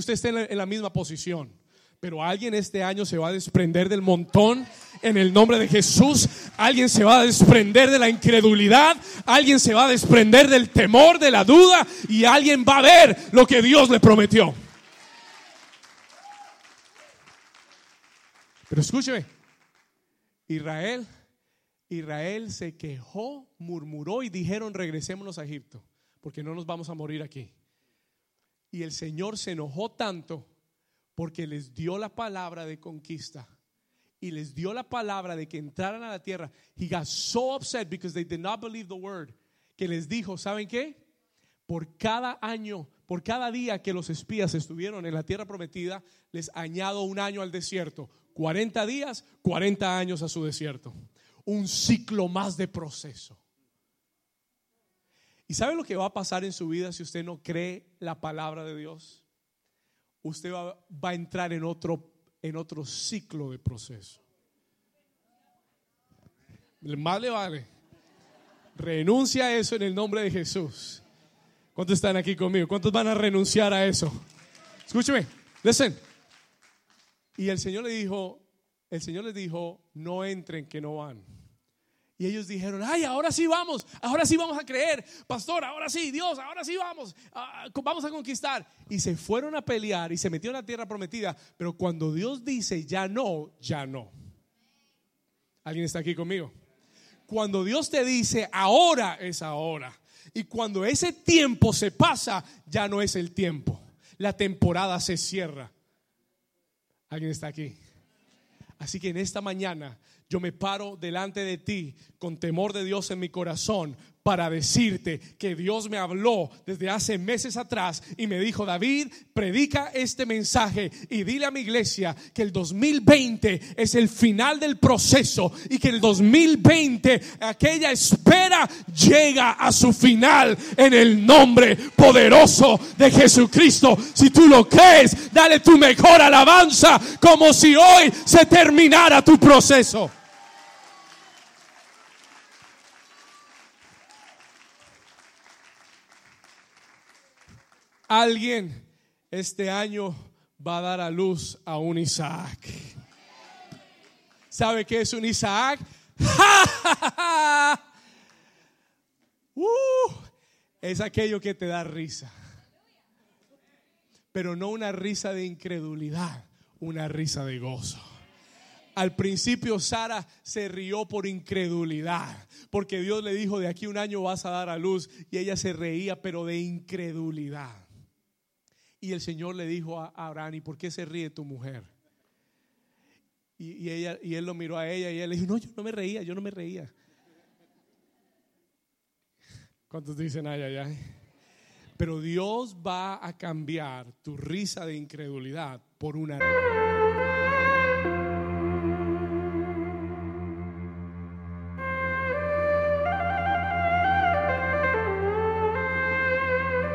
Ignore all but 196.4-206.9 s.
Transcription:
196.40 201.42 F2 medium
196.40 196.59 C5 medium
196.57 197.19 A4 medium
197.18 198.06 C5 loud
198.04 200.61 F4 medium
201.43 206.45 F2 medium
201.80 202.33 C5 medium
202.32 203.07 D5 medium
203.06 203.14 F5 medium
203.12 203.22 G5 medium
203.20 203.32 F5 medium
203.30 203.39 G5 medium
203.38 203.48 F5 medium
203.46 203.56 G5 medium
203.55 203.65 F5 medium
203.63 203.73 G5 medium
203.71 204.06 F5 medium
204.04 204.21 G5 medium
204.20 204.35 F5 medium
204.34 204.50 D5 medium
204.49 204.60 C5 medium
204.60 204.75 C5 medium
204.73 204.84 D5 medium
204.83 204.95 C5 medium
204.94 205.09 A4 medium
205.07 205.23 G4 medium
205.22 205.76 A4 medium
205.75 206.85 C5 medium
206.45 206.95 F2 medium
206.83 206.95 D5 medium

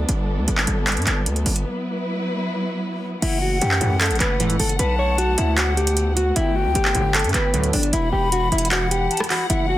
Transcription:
0.00 3.18 B3 medium
0.00 1.62 D4 medium
0.09 0.40 G1 loud
0.09 1.64 G3 medium
0.09 1.64 A4 medium
0.09 closed hi-hat medium
0.38 0.47 D2 loud
0.48 0.67 G1 loud
0.48 closed hi-hat medium
0.58 clap medium
0.67 0.98 G1 loud
0.67 closed hi-hat medium
0.87 clap loud
0.87 closed hi-hat medium
0.92 closed hi-hat medium
0.97 1.06 G2 medium
0.97 closed hi-hat soft
1.02 closed hi-hat soft
1.07 1.28 G1 loud
1.07 clap medium
1.07 closed hi-hat medium
1.26 1.45 D2 loud
1.26 closed hi-hat medium
1.36 closed hi-hat soft
1.46 1.65 G1 loud
1.46 closed hi-hat medium
1.46 open hi-hat medium
1.56 closed hi-hat medium
1.65 3.21 F#3 medium
1.65 3.21 E4 medium
1.65 3.21 B4 medium
3.22 3.60 F#1 loud
3.22 4.78 E3 medium
3.22 4.78 A3 medium
3.22 4.78 C#4 medium
3.22 3.40 E4 loud
3.22 6.33 F#5 medium
3.22 4.36 F#5 loud
3.22 closed hi-hat medium
3.22 crash loud
3.42 3.60 F#4 medium
3.61 3.80 F#2 loud
3.61 3.98 G4 medium
3.61 closed hi-hat medium
3.71 clap medium
3.81 3.90 C#2 loud
3.81 4.12 F#2 loud
3.81 3.90 A2 medium
3.81 3.90 E3 loud
3.81 closed hi-hat medium
4.01 4.19 A4 medium
4.01 clap loud
4.01 closed hi-hat medium
4.06 closed hi-hat medium
4.10 4.20 A1 loud
4.10 closed hi-hat soft
4.15 closed hi-hat soft
4.20 4.58 F#1 loud
4.20 4.57 B4 medium
4.20 clap medium
4.20 closed hi-hat medium
4.40 4.57 C#2 loud
4.40 4.57 A2 loud
4.40 4.57 E3 loud
4.40 closed hi-hat medium
4.50 closed hi-hat soft
4.60 4.78 F#1 loud
4.60 4.77 A4 medium
4.60 closed hi-hat medium
4.60 open hi-hat medium
4.69 closed hi-hat medium
4.79 5.36 B1 loud
4.79 6.35 D3 medium
4.79 7.90 A3 medium
4.79 9.46 B3 medium
4.79 4.97 B4 medium
4.79 5.54 A5 loud
4.79 closed hi-hat medium
4.99 5.17 C#5 medium
5.18 5.36 F#4 loud
5.18 closed hi-hat medium
5.38 6.32 D2 loud
5.38 5.56 E4 medium
5.38 closed hi-hat medium
5.57 5.75 F#4 medium
5.57 5.95 F#5 medium
5.57 clap loud
5.57 closed hi-hat medium
5.77 6.14 G4 medium
5.77 closed hi-hat medium
5.87 closed hi-hat medium
5.97 closed hi-hat medium
6.16 6.34 F#4 medium
6.16 closed hi-hat medium
6.36 6.67 G1 loud
6.36 7.91 D3 medium
6.36 6.54 E4 loud
6.36 7.91 G4 medium
6.36 7.50 G5 loud
6.36 closed hi-hat medium
6.56 6.74 F#4 medium
6.65 6.75 D2 loud
6.75 6.94 G1 loud
6.75 7.12 G4 medium
6.75 closed hi-hat medium
6.85 clap medium
6.95 7.26 G1 loud
6.95 7.03 B1 loud
6.95 7.03 A2 loud
6.95 7.03 D3 loud
6.95 closed hi-hat medium
7.14 7.32 A4 medium
7.14 clap loud
7.14 closed hi-hat medium
7.19 closed hi-hat medium
7.24 7.34 G2 loud
7.24 closed hi-hat soft
7.29 closed hi-hat soft
7.34 7.55 G1 loud
7.34 7.71 B4 medium
7.34 clap medium
7.34 closed hi-hat medium
7.54 7.70 B1 loud
7.54 7.72 D2 loud
7.54 7.70 A2 loud
7.54 7.70 D3 loud
7.54 closed hi-hat medium
7.63 closed hi-hat medium
7.73 7.92 G1 loud
7.73 7.91 D4 medium
7.73 closed hi-hat medium
7.73 open hi-hat medium
7.83 closed hi-hat medium
7.93 8.12 E1 loud
7.93 9.78 E3 medium
7.93 8.11 E4 medium
7.93 9.78 F#5 medium
7.93 8.67 B5 loud
7.93 closed hi-hat medium
8.12 8.50 E1 loud
8.12 8.30 G4 medium
8.32 8.50 F#4 medium
8.32 closed hi-hat medium
8.52 9.08 E1 loud
8.52 8.70 E4 medium
8.52 closed hi-hat medium
8.58 closed hi-hat medium
8.65 closed hi-hat medium
8.71 8.89 F#4 medium
8.71 9.08 F#5 medium
8.71 clap loud
8.71 closed hi-hat medium
8.91 9.28 G4 medium
8.91 closed hi-hat medium
9.11 9.29 A5 medium
9.11 closed hi-hat medium
9.17 cross-stick loud
9.17 closed hi-hat medium
9.24 closed hi-hat medium
9.30 9.48 F#4 medium
9.30 9.49 B5 medium
9.30 clap medium
9.30 open hi-hat medium
9.50 9.78 F#1 loud
9.50 9.78 A3 medium
9.50 9.78 C#4 medium
9.50 9.68 E4 loud
9.50 9.78 F#5 loud
9.50 closed hi-hat medium
9.69 9.78 F#4 medium

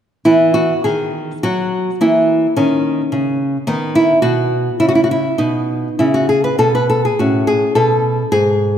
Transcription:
0.25 0.72 E3 medium
0.25 1.97 B3 soft
0.25 0.53 E4 medium
0.54 0.82 F#4 medium
0.84 1.32 D#3 medium
0.84 1.41 G#4 medium
1.43 1.89 F#3 medium
1.43 1.98 F#4 medium
2.01 2.46 E3 medium
2.01 3.63 A#3 soft
2.01 2.55 E4 medium
2.56 3.01 D#3 medium
2.56 3.63 C#4 medium
3.12 3.56 C#3 medium
3.67 4.12 D#3 medium
3.67 4.76 B3 soft
3.67 3.94 D#4 medium
3.95 4.22 E4 medium
4.22 4.68 B2 medium
4.22 4.77 F#4 medium
4.80 5.28 C#3 medium
4.80 4.88 E4 medium
4.89 4.95 F#4 medium
4.95 5.03 E4 medium
5.04 5.11 F#4 medium
5.11 5.38 E4 medium
5.38 5.87 B2 soft
5.38 7.15 B3 soft
5.38 5.97 D#4 medium
5.99 6.48 C#3 soft
5.99 6.14 E4 medium
6.14 6.29 F#4 medium
6.29 6.44 G#4 medium
6.44 6.58 B4 medium
6.58 7.07 B2 soft
6.58 6.74 A4 medium
6.75 6.89 B4 medium
6.90 7.05 A4 medium
7.05 7.19 G#4 medium
7.19 7.65 A2 medium
7.19 8.77 C#4 soft
7.19 7.46 F#4 medium
7.47 7.74 G#4 medium
7.75 8.21 B2 soft
7.75 8.30 A4 medium
8.32 8.77 G#2 medium
8.32 8.77 G#4 medium

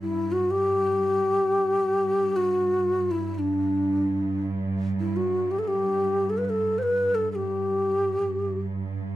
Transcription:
0.00 1.87 G2 medium
0.00 0.34 E4 medium
0.32 0.52 F#4 medium
0.51 2.38 G4 medium
1.88 8.26 G2 medium
2.36 3.13 F#4 medium
3.11 3.35 E4 medium
3.35 3.40 E4 medium
3.39 4.44 D4 medium
5.00 5.18 E4 medium
5.16 5.53 F#4 medium
5.51 5.60 G4 medium
5.59 5.64 A4 medium
5.64 6.31 G4 medium
5.64 5.69 A4 medium
6.30 6.39 A4 medium
6.38 6.45 B4 medium
6.45 6.50 B4 medium
6.49 6.80 A4 medium
6.78 6.84 C5 medium
6.83 7.16 B4 medium
7.15 7.31 A4 medium
7.32 8.57 G4 medium
7.32 7.36 A4 medium
8.27 9.15 G2 medium

